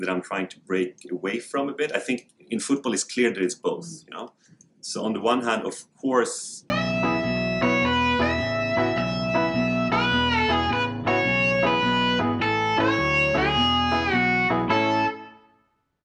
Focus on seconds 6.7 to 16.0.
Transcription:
6.70 7.21 B1 medium
6.70 7.00 E2 medium
6.70 7.00 C#3 medium
6.70 7.62 E5 loud
7.03 7.21 E2 medium
7.03 7.21 C#3 medium
7.03 7.13 B3 medium
7.03 7.13 E4 medium
7.03 7.13 G#4 medium
7.23 7.59 B1 medium
7.23 7.57 E2 medium
7.23 7.57 B2 medium
7.61 7.80 B1 medium
7.61 7.79 E2 medium
7.61 7.79 B2 medium
7.61 7.71 B3 medium
7.61 7.71 E4 medium
7.61 7.72 B4 medium
7.61 7.82 C#5 medium
7.81 8.17 E1 medium
7.81 8.14 E2 medium
7.81 8.14 B2 medium
7.85 8.21 B4 medium
8.18 8.37 E1 medium
8.18 8.36 E2 medium
8.18 8.36 B2 medium
8.18 8.28 B3 medium
8.18 8.29 E4 medium
8.18 8.29 G#4 medium
8.18 8.97 E5 medium
8.38 8.73 A1 medium
8.38 8.71 E2 medium
8.38 8.72 C#3 medium
8.75 8.95 A1 medium
8.75 8.93 E2 medium
8.75 8.93 C#3 medium
8.75 8.86 B3 medium
8.75 8.86 E4 medium
8.75 8.87 F#4 medium
8.95 9.50 B1 medium
8.95 9.29 E2 medium
8.95 9.29 C#3 medium
8.95 9.87 E5 medium
9.34 9.51 E2 medium
9.34 9.51 C#3 medium
9.34 9.43 B3 medium
9.34 9.43 E4 medium
9.34 9.44 B4 medium
9.53 9.89 B1 medium
9.53 9.87 E2 medium
9.53 9.87 B2 medium
9.89 10.10 B1 medium
9.89 10.08 E2 medium
9.89 10.08 B2 medium
9.89 10.01 B3 medium
9.89 10.01 E4 medium
9.89 10.01 G#4 medium
9.89 10.37 B4 medium
10.10 10.46 E1 medium
10.10 10.44 E2 medium
10.10 10.44 B2 medium
10.37 10.50 A4 medium
10.48 10.66 E1 medium
10.48 10.65 E2 medium
10.48 10.66 B2 medium
10.48 10.58 B3 medium
10.48 10.58 E4 medium
10.48 10.58 G#4 medium
10.52 10.68 G#4 medium
10.67 11.03 A1 medium
10.67 11.01 E2 medium
10.67 11.01 C#3 medium
10.73 10.82 B4 medium
11.04 11.24 A1 medium
11.04 11.22 E2 medium
11.04 11.23 C#3 medium
11.04 11.15 B3 medium
11.04 11.16 E4 medium
11.04 11.16 F#4 medium
11.04 11.65 C#5 medium
11.24 11.80 B1 medium
11.24 11.58 E2 medium
11.24 11.59 C#3 medium
11.63 11.81 E2 medium
11.63 11.81 C#3 medium
11.63 11.72 B3 medium
11.63 11.72 E4 medium
11.63 11.73 G#4 medium
11.63 12.18 B4 medium
11.82 12.18 B1 medium
11.82 12.16 E2 medium
11.82 12.16 B2 medium
12.19 12.38 G#1 medium
12.19 12.37 E2 medium
12.19 12.38 B2 medium
12.19 12.29 B3 medium
12.19 12.29 E4 medium
12.19 12.30 G#4 medium
12.39 12.75 A1 medium
12.39 12.73 A2 medium
12.39 12.73 E3 medium
12.39 12.75 A4 medium
12.77 12.97 A1 medium
12.77 12.95 A2 medium
12.77 12.95 E3 medium
12.77 12.87 C#4 medium
12.77 12.87 E4 medium
12.77 12.87 A4 medium
12.77 13.38 C#5 loud
12.97 13.33 D2 medium
12.97 13.31 A2 medium
12.97 13.31 F#3 medium
13.34 13.54 D2 medium
13.34 13.52 A2 medium
13.34 13.53 F#3 medium
13.34 13.44 C#4 medium
13.34 13.44 E4 medium
13.34 13.44 A4 medium
13.38 14.13 G#4 medium
13.55 14.10 E1 medium
13.55 13.89 E2 medium
13.55 13.89 B2 medium
13.91 14.10 E2 medium
13.91 14.10 C#3 medium
13.91 14.02 B3 medium
13.91 14.02 E4 medium
13.91 14.02 G#4 medium
14.11 14.48 B1 medium
14.11 14.45 E2 medium
14.11 14.45 B2 medium
14.11 14.47 F#4 medium
14.50 14.69 B1 medium
14.50 14.68 E2 medium
14.50 14.68 B2 medium
14.50 14.60 B3 medium
14.50 14.60 E4 medium
14.50 14.60 G#4 medium
14.68 15.04 A1 medium
14.68 14.99 A2 medium
14.68 14.99 A3 medium
14.68 14.99 C#4 medium
14.68 15.05 C#4 medium
14.68 15.05 E4 medium
14.68 15.00 E4 medium
14.68 15.05 A4 medium

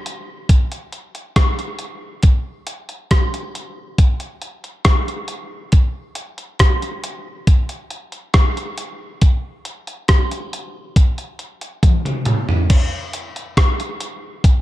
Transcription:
0.06 closed hi-hat medium
0.49 kick loud
0.49 closed hi-hat loud
0.72 closed hi-hat medium
0.92 closed hi-hat medium
1.15 closed hi-hat soft
1.36 kick loud
1.36 cross-stick loud
1.36 closed hi-hat medium
1.59 closed hi-hat soft
1.79 closed hi-hat medium
2.23 kick loud
2.23 closed hi-hat medium
2.67 closed hi-hat medium
2.89 closed hi-hat soft
3.11 kick loud
3.11 cross-stick loud
3.11 closed hi-hat medium
3.34 closed hi-hat medium
3.55 closed hi-hat medium
3.98 kick loud
3.98 closed hi-hat loud
4.20 closed hi-hat soft
4.42 closed hi-hat medium
4.64 closed hi-hat soft
4.85 kick loud
4.85 cross-stick loud
4.85 closed hi-hat medium
5.08 closed hi-hat soft
5.28 closed hi-hat medium
5.72 kick loud
5.72 closed hi-hat medium
6.15 closed hi-hat medium
6.38 closed hi-hat soft
6.59 kick loud
6.59 cross-stick loud
6.59 closed hi-hat medium
6.82 closed hi-hat soft
7.04 closed hi-hat medium
7.47 kick loud
7.47 closed hi-hat loud
7.69 closed hi-hat soft
7.90 closed hi-hat medium
8.12 closed hi-hat soft
8.34 kick loud
8.34 cross-stick medium
8.34 closed hi-hat medium
8.57 closed hi-hat soft
8.78 closed hi-hat medium
9.21 kick loud
9.21 closed hi-hat medium
9.65 closed hi-hat medium
9.87 closed hi-hat soft
10.08 kick loud
10.08 cross-stick loud
10.08 closed hi-hat medium
10.31 closed hi-hat medium
10.53 closed hi-hat medium
10.96 kick loud
10.96 closed hi-hat loud
11.18 closed hi-hat soft
11.39 closed hi-hat medium
11.61 closed hi-hat soft
11.83 kick loud
11.83 closed hi-hat medium
11.83 high tom medium
12.05 closed hi-hat soft
12.05 mid tom medium
12.25 closed hi-hat medium
12.25 mid tom medium
12.49 floor tom medium
12.70 kick loud
12.70 closed hi-hat medium
12.70 crash loud
13.13 closed hi-hat medium
13.36 closed hi-hat medium
13.57 kick loud
13.57 cross-stick loud
13.57 closed hi-hat medium
13.80 closed hi-hat medium
14.00 closed hi-hat medium
14.44 kick loud
14.44 closed hi-hat loud

